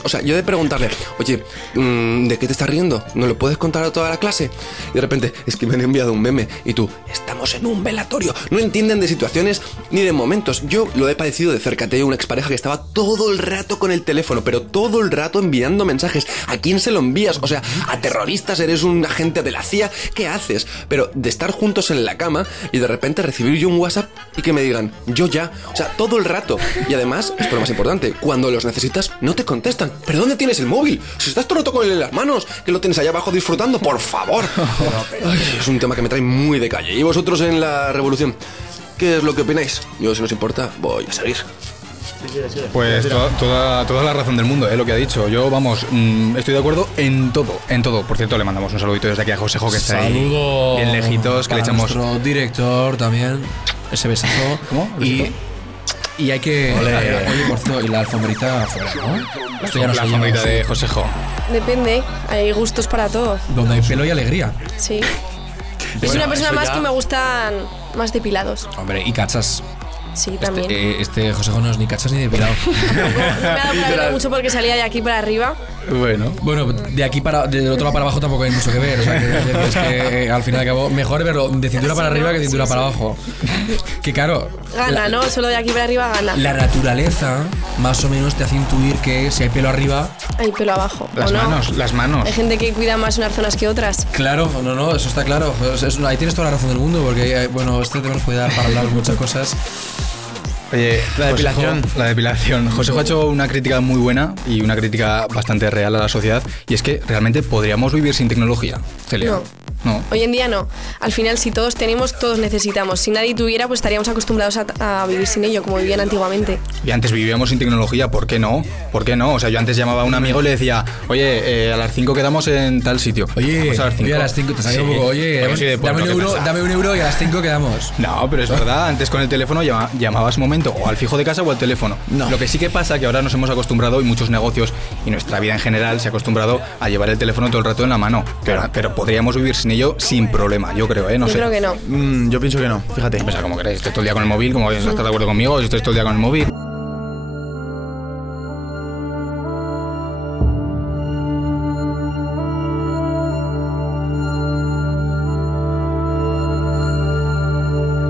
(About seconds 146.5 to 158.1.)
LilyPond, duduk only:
\new Staff \with { instrumentName = "Duduk" } { \time 4/4 \key d \minor \tempo 4 = 62 a8 r8 c'4 d'4 e'8. r16 | d'2 e'4 d'4 | d'8 r8 e'2 r4 | }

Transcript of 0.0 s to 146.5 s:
O sea, yo de preguntarle, oye, mm, ¿de qué te estás riendo? ¿No lo puedes contar a toda la clase? Y de repente, es que me han enviado un meme FM y tú, estamos en un velatorio. No entienden de situaciones ni de momentos. Yo lo he padecido de cerca. Tenía una expareja que estaba todo el rato con el teléfono, pero todo el rato enviando mensajes. ¿A quién se lo envías? O sea, a terroristas, eres un agente de la CIA, ¿qué haces? Pero de estar juntos en la cama y de repente recibir yo un WhatsApp y que me digan, yo ya. O sea, todo el rato. Y además, esto es lo más importante, cuando los necesitas no te contestan. ¿Pero dónde tienes el móvil? Si estás todo el rato con él en las manos, que lo tienes allá abajo disfrutando, por favor. Ay, es un tema que me trae muy de calle. ¿Y vosotros en la revolución? ¿Qué es lo que opináis? Yo, si nos importa, voy a seguir. Pues to- toda, toda la razón del mundo, ¿eh? lo que ha dicho. Yo, vamos, mm, estoy de acuerdo en todo, en todo. Por cierto, le mandamos un saludito desde aquí a Josejo, que está ahí bien lejitos, que le echamos... nuestro director también. Ese besazo. ¿Cómo? Y, y hay que. Ole. Oye, por cierto, y la alfombrita afuera, ¿no? Esto ya no la alfombrita de. Josejo. Depende, hay gustos para todo. Donde hay pelo y alegría. Sí. Es Bueno, una persona más ya- que me gustan más depilados. Hombre, y cachas. Sí, también. Eh, este Josejo no es ni cachas ni depilado. Me ha dado para mucho porque salía de aquí para arriba. Bueno. Bueno, de aquí para. Del otro lado para abajo tampoco hay mucho que ver. O sea, que, es que eh, al fin y al cabo, mejor verlo de cintura para arriba que de cintura para abajo. Que claro. Gana, la- ¿no? Solo de aquí para arriba gana. La naturaleza más o menos te hace intuir que si hay pelo arriba, Hay pelo abajo. ¿o Las no? manos, las manos. Hay gente que cuida más unas zonas que otras. Claro, no, no, eso está claro. Es- es- ahí tienes toda la razón del mundo, porque, eh, bueno, este tema nos puede dar para hablar muchas cosas. Oye, La Josejo- depilación. la depilación. José ha hecho una crítica muy buena y una crítica bastante real a la sociedad. Y es que realmente podríamos vivir sin tecnología. Celia. No. No. Hoy en día no. Al final, si todos tenemos, todos necesitamos. Si nadie tuviera, pues estaríamos acostumbrados a, a vivir sin ello, como vivían antiguamente. Y antes vivíamos sin tecnología, ¿por qué no? ¿Por qué no? O sea, yo antes llamaba a un amigo y le decía, oye, eh, a las 5 quedamos en tal sitio. Oye, a las 5. oye, a las 5 te salió un poco, oye, dame, sí, un ¿qué euro, dame un euro y a las 5 quedamos. No, pero es verdad, antes con el teléfono llama- llamabas un momento o al fijo de casa o al teléfono. Lo que sí que pasa que ahora nos hemos acostumbrado y muchos negocios y nuestra vida en general se ha acostumbrado a llevar el teléfono todo el rato en la mano. Pero, pero podríamos vivir sin ello sin problema, yo creo, ¿eh? No Yo sé. creo que no. Mm, yo pienso que no, fíjate. O sea, como queréis, estés todo el día con el móvil, como estás de acuerdo conmigo, si estés todo el día con el móvil.